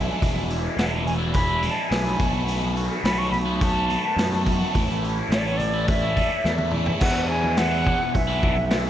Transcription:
0.04 overdriven electric guitar E3 G#3 D4 E4
0.08 high conga
0.18 overdriven electric guitar E2 B2 E3 G#3 D4 E4
0.22 picked electric bass E1, kick, open hi-hat
0.34 overdriven electric guitar E3 G#3 D4 E4, high conga
0.48 overdriven electric guitar E3 G#3 D4 E4, open hi-hat
0.77 picked electric bass E1, overdriven electric guitar E2 B2 E3 G#3 D4 E4, flute F#5, snare, open hi-hat
1.05 flute G#5, muted overdriven electric guitar stroke, open hi-hat, low conga
1.18 overdriven electric guitar E3 G#3 D4 E4
1.33 flute B5, kick, open hi-hat
1.48 overdriven electric guitar E3 G#3 D4 E4
1.61 overdriven electric guitar E3 G#3 D4 E4, open hi-hat, high conga
1.70 flute A5
1.88 picked electric bass B1, overdriven electric guitar E2 B2 E3 G#3 D4 E4, flute G#5, snare, open hi-hat
2.03 overdriven electric guitar E3 G#3 D4 E4, snare, high conga
2.17 picked electric bass B1, overdriven electric guitar B2 D#3 A3 B3 F#4, kick, open hi-hat, low conga
2.32 overdriven electric guitar A3 B3 F#4, high conga
2.44 overdriven electric guitar B2 D#3 A3 B3 F#4, open hi-hat
2.60 overdriven electric guitar A3 B3 F#4, high conga
2.74 overdriven electric guitar D#3 A3 B3 F#4, open hi-hat
3.03 picked electric bass B1, overdriven electric guitar B2 D#3 A3 B3 F#4, flute B5, snare, open hi-hat
3.18 flute C#6
3.31 flute B5, muted overdriven electric guitar stroke, open hi-hat, low conga
3.46 overdriven electric guitar A3 B3 F#4
3.60 flute A5, kick, open hi-hat
3.73 overdriven electric guitar A3 B3 F#4
3.87 overdriven electric guitar D#3 A3 B3 F#4, open hi-hat, high conga
4.14 picked electric bass F#2, overdriven electric guitar B2 D#3 A3 B3 F#4, open hi-hat
4.19 snare
4.30 overdriven electric guitar A3 B3 F#4, snare, high conga
4.43 overdriven electric guitar D#3 A3 B3 F#4, kick, open hi-hat, low conga
4.58 overdriven electric guitar A3 B3 F#4, high conga
4.73 picked electric bass A1, overdriven electric guitar A2 E3 A3 C#4 E4, kick, open hi-hat
4.87 overdriven electric guitar A3 C#4 E4, snare, high conga
5.03 overdriven electric guitar E3 A3 C#4 E4, open hi-hat
5.29 picked electric bass A1, overdriven electric guitar A2 E3 A3 C#4 E4, snare, open hi-hat
5.33 flute C#5
5.39 flute D5
5.45 flute C#5
5.57 flute D5, muted overdriven electric guitar stroke, open hi-hat, low conga
5.74 overdriven electric guitar A3 C#4 E4
5.88 flute E5, kick, open hi-hat
6.02 overdriven electric guitar A3 C#4 E4
6.16 overdriven electric guitar E3 A3 C#4 E4, kick, open hi-hat, high conga
6.43 picked electric bass E2, overdriven electric guitar A2 E3 A3 C#4 E4, snare, high conga
6.58 overdriven electric guitar A3 C#4 E4, high tom, high conga
6.71 overdriven electric guitar E3 A3 C#4 E4, mid tom, low conga
6.86 overdriven electric guitar C#4 E4, floor tom, low conga
6.91 overdriven electric guitar A3
7.00 picked electric bass E2, overdriven electric guitar E2 B2 E3 G#3 D4 E4, flute F#5, kick, crash
7.30 overdriven electric guitar E3 G#3 D4 E4, flute G#5
7.44 high conga
7.57 overdriven electric guitar E2 B2 E3 G#3 D4 E4, flute F#5, snare, open hi-hat
7.84 overdriven electric guitar E3 G#3 D4 E4, kick, low conga
7.99 muted overdriven electric guitar stroke
8.14 picked electric bass B1, flute E5, kick, open hi-hat
8.28 overdriven electric guitar E3 G#3 D4 E4
8.42 overdriven electric guitar E3 G#3 D4 E4, kick
8.56 muted overdriven electric guitar stroke, high conga
8.70 overdriven electric guitar E2 B2 E3 G#3 D4 E4, snare, open hi-hat

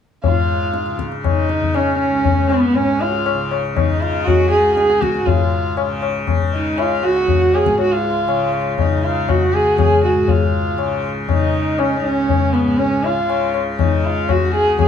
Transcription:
0.24 tanpura G#2, sarangi F4, tabla tin, tabla ge
0.35 harmonium F4
0.74 tabla te
0.86 tanpura C#3, tabla te
0.99 tabla ke
1.12 tabla te
1.24 sarangi D#4, tabla na, tabla ge
1.37 harmonium D#4
1.49 tanpura C#3, tabla te
1.62 tabla ge
1.74 sarangi C#4, tabla na
1.87 harmonium C#4
1.99 sarangi C#4
2.10 tanpura C#2, harmonium C#4
2.25 tabla tin, tabla ge
2.49 sarangi B3, tabla na
2.63 harmonium B3
2.71 tanpura G#2, sarangi C#4, tabla tin
2.89 harmonium C#4
3.01 sarangi F4, tabla na
3.07 harmonium F#4
3.14 harmonium F4
3.26 tabla na
3.34 tanpura C#3
3.51 tabla na
3.76 sarangi D#4, tabla na, tabla ge
3.89 harmonium D#4
3.97 tanpura C#3
4.01 sarangi F4, tabla te
4.25 sarangi F#4, tabla na, tabla ge
4.39 harmonium F#4
4.51 sarangi G#4, tabla te
4.58 tanpura C#2
4.76 sarangi G#4, tabla te
4.89 harmonium G#4, tabla te
5.01 sarangi F#4, tabla ke
5.15 tanpura G#2, tabla te
5.26 sarangi F4, tabla tin, tabla ge
5.40 harmonium F4
5.77 tanpura C#3, tabla na
6.02 tabla na
6.27 tabla na, tabla ge
6.41 tanpura C#3
6.54 sarangi D#4
6.65 harmonium D#4
6.78 sarangi F4, tabla na
6.90 harmonium F4
7.03 tanpura C#2, sarangi F#4, tabla na
7.16 harmonium F#4
7.28 tabla tin, tabla ge
7.54 sarangi G#4, tabla na
7.66 tanpura G#2, tabla ke
7.79 sarangi F#4, tabla tin
7.92 sarangi F4, harmonium F#4
8.04 harmonium F4
8.28 tanpura C#3, tabla na
8.53 tabla na
8.78 sarangi D#4, tabla na, tabla ge
8.89 tanpura C#3, harmonium D#4
8.99 harmonium F4
9.04 harmonium D#4, sarangi F4
9.29 sarangi F#4, tabla na, tabla ge
9.40 harmonium F#4
9.51 tanpura C#2, sarangi G#4, tabla te
9.78 sarangi G#4, tabla na, tabla ge
9.91 harmonium G#4
10.04 sarangi F#4, tabla te
10.12 tanpura G#2
10.28 sarangi F4, tabla tin, tabla ge
10.40 harmonium F4
10.74 tanpura C#3
10.78 tabla na
11.29 sarangi D#4, tabla na, tabla ge
11.36 tanpura C#3
11.41 harmonium D#4
11.79 sarangi C#4, tabla na
11.92 harmonium C#4
11.99 tanpura C#2, sarangi D#4
12.04 sarangi C#4
12.16 harmonium C#4
12.29 tabla tin, tabla ge
12.53 sarangi B3, tabla na
12.60 tanpura G#2
12.78 sarangi C#4, tabla tin
12.93 harmonium C#4
13.04 sarangi F4, tabla na
13.17 harmonium F4
13.21 tanpura C#3
13.30 tabla na
13.54 tabla na
13.79 sarangi D#4, tabla na, tabla ge
13.84 tanpura C#3
13.93 harmonium D#4
14.05 sarangi F4
14.17 harmonium F4
14.29 sarangi F#4, tabla na, tabla ge
14.43 tanpura C#2, harmonium F#4
14.54 sarangi G#4, tabla te
14.79 sarangi G#4, tabla na, tabla ge

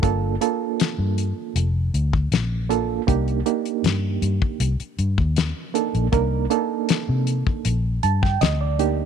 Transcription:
0.03 fingered electric bass G1, reed electric piano A#3 D4 F4 A4, kick, closed hi-hat
0.41 reed electric piano A#3 D4 F4 A4, closed hi-hat
0.80 snare, closed hi-hat
0.98 fingered electric bass G2
1.18 closed hi-hat
1.55 fingered electric bass F1, closed hi-hat
1.94 fingered electric bass D2, closed hi-hat
2.13 kick
2.32 fingered electric bass A#1, snare, closed hi-hat
2.69 reed electric piano A#3 D4 F4 A4, closed hi-hat
3.07 fingered electric bass C2, reed electric piano A#3 D4 D#4 G4, kick, closed hi-hat
3.28 closed hi-hat
3.46 reed electric piano A#3 D4 D#4 G4, closed hi-hat
3.66 closed hi-hat
3.84 fingered electric bass G2, snare, closed hi-hat
4.22 fingered electric bass G2, closed hi-hat
4.42 kick
4.60 fingered electric bass C2, closed hi-hat
4.80 muted fingered electric bass stroke, closed hi-hat
4.99 fingered electric bass G2, closed hi-hat
5.18 fingered electric bass D#2, kick
5.36 snare, closed hi-hat
5.74 reed electric piano A#3 D4 D#4 A4, closed hi-hat
5.95 fingered electric bass A#1, closed hi-hat
6.12 fingered electric bass C2, reed electric piano A#3 D4 D#4 A#4, kick, closed hi-hat
6.50 reed electric piano A#3 D4 D#4 A4, closed hi-hat
6.89 snare, closed hi-hat
7.09 fingered electric bass C3
7.27 closed hi-hat
7.47 kick
7.65 fingered electric bass A#1, closed hi-hat
8.03 fingered electric bass G2, reed electric piano A5, closed hi-hat
8.23 reed electric piano G5, kick, snare
8.41 fingered electric bass D2, reed electric piano D#5, snare, closed hi-hat
8.61 reed electric piano D5
8.79 reed electric piano A#3 D4 D#4 G4, closed hi-hat

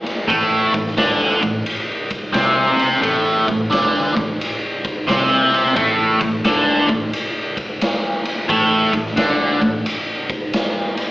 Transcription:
0.06 ride
0.28 picked electric bass A1, overdriven electric guitar A2 A3, kick, ride
0.74 picked electric bass A1, overdriven electric guitar A2, kick, ride
0.87 snare
0.97 picked electric bass D2, overdriven electric guitar D3 D4, snare, ride
1.42 picked electric bass A1, overdriven electric guitar A2, kick, ride
1.66 ride
2.10 kick, ride
2.33 picked electric bass C2, overdriven electric guitar C3 C4, snare, ride
2.79 ride
3.02 picked electric bass A1, overdriven electric guitar A2 A3, kick, ride
3.47 picked electric bass A1, overdriven electric guitar A2, kick, ride
3.70 picked electric bass D2, overdriven electric guitar D3 D4, snare, ride
4.14 picked electric bass A1, overdriven electric guitar A2, kick, snare, ride
4.41 ride
4.85 kick, ride
5.07 picked electric bass C2, overdriven electric guitar C3 C4, snare, ride
5.54 ride
5.76 picked electric bass A1, overdriven electric guitar A2 A3, kick, ride
6.20 picked electric bass A1, overdriven electric guitar A2, kick, ride
6.45 picked electric bass D2, overdriven electric guitar D3 D4, snare, ride
6.89 picked electric bass A1, overdriven electric guitar A2, kick, ride
7.13 ride
7.57 kick, ride
7.81 snare, ride
8.25 ride
8.48 picked electric bass A1, overdriven electric guitar A2 A3, kick, ride
8.93 picked electric bass A1, overdriven electric guitar A2, kick, ride
9.06 snare
9.16 picked electric bass D2, overdriven electric guitar D3 D4, snare, ride
9.62 picked electric bass A1, overdriven electric guitar A2, kick, ride
9.86 ride
10.30 kick, ride
10.53 snare, ride
10.97 ride

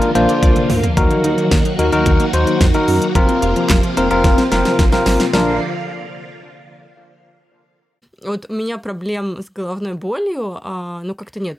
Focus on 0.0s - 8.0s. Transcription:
Already playing: string machine D3 F3 A#3 F4
0.02 synth arpeggio sound F3, closed hi-hat
0.15 analog synth bass A#1, tine electric piano A#3 D4 F4 C5, synth arpeggio sound A#3, closed hi-hat
0.29 synth arpeggio sound D5, closed hi-hat
0.42 analog synth bass C2, synth arpeggio sound D5, kick, closed hi-hat, high tom
0.56 closed hi-hat, mid tom
0.70 analog synth bass D2, synth arpeggio sound D3, mid tom, open hi-hat
0.83 synth arpeggio sound A#3, closed hi-hat, floor tom
0.97 analog synth bass D#2, synth arpeggio sound D#3, string machine D#3 F#3 A#3 F#4, tine electric piano D#4 F#4 A#4, kick, closed hi-hat
1.11 synth arpeggio sound A#3, closed hi-hat
1.24 analog synth bass D#2, synth arpeggio sound D#4, closed hi-hat
1.38 synth arpeggio sound D#3, closed hi-hat
1.51 analog synth bass D#2, synth arpeggio sound D#3, kick, snare, closed hi-hat
1.65 synth arpeggio sound D#3, closed hi-hat
1.79 analog synth bass D#2, synth arpeggio sound A#3, tine electric piano D#4 F#4 A#4, closed hi-hat
1.92 analog synth bass D#2, tine electric piano D#4 F#4 A#4, closed hi-hat
2.06 analog synth bass D#2, synth arpeggio sound D#3, kick, closed hi-hat
2.20 synth arpeggio sound A#3, closed hi-hat
2.33 analog synth bass D#2, synth arpeggio sound D#4, tine electric piano D#4 F#4 C5, closed hi-hat
2.47 synth arpeggio sound D#3, closed hi-hat
2.61 analog synth bass F2, synth arpeggio sound D#3, kick, snare, closed hi-hat
2.74 synth arpeggio sound D#3, tine electric piano D#4 F#4 A#4, closed hi-hat
2.88 analog synth bass F#2, synth arpeggio sound F#3, open hi-hat
3.02 closed hi-hat
3.15 analog synth bass F1, string machine C3 F3 F4, synth arpeggio sound F3, tine electric piano C4 F4 A#4, kick, closed hi-hat
3.29 synth arpeggio sound C4, closed hi-hat
3.42 analog synth bass F1, synth arpeggio sound F4, closed hi-hat
3.56 synth arpeggio sound F3, closed hi-hat
3.70 analog synth bass F1, synth arpeggio sound F3, kick, snare, clap, closed hi-hat
3.83 synth arpeggio sound F3, closed hi-hat
3.97 analog synth bass F1, synth arpeggio sound C4, tine electric piano C4 F4 A#4, closed hi-hat
4.11 analog synth bass F1, tine electric piano C4 F4 A#4, closed hi-hat
4.24 analog synth bass F1, synth arpeggio sound F3, kick, snare, closed hi-hat
4.38 synth arpeggio sound C4, snare, closed hi-hat
4.52 analog synth bass F1, tine electric piano C4 F4 A#4, synth arpeggio sound F4, snare, closed hi-hat
4.65 synth arpeggio sound F3, snare, closed hi-hat
4.79 analog synth bass G1, synth arpeggio sound F3, kick, snare, closed hi-hat
4.92 synth arpeggio sound F3, tine electric piano C4 F4 A#4, snare, closed hi-hat
5.06 analog synth bass G#1, synth arpeggio sound A#3, snare, open hi-hat
5.20 snare, closed hi-hat
5.33 analog synth bass A#1, string machine D3 F3 A#3 F4, synth arpeggio sound F3 A#3 D4 F4, tine electric piano D4 F4 A#4, snare

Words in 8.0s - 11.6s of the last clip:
Вот у меня проблем с головной болью, а, ну, как-то нет.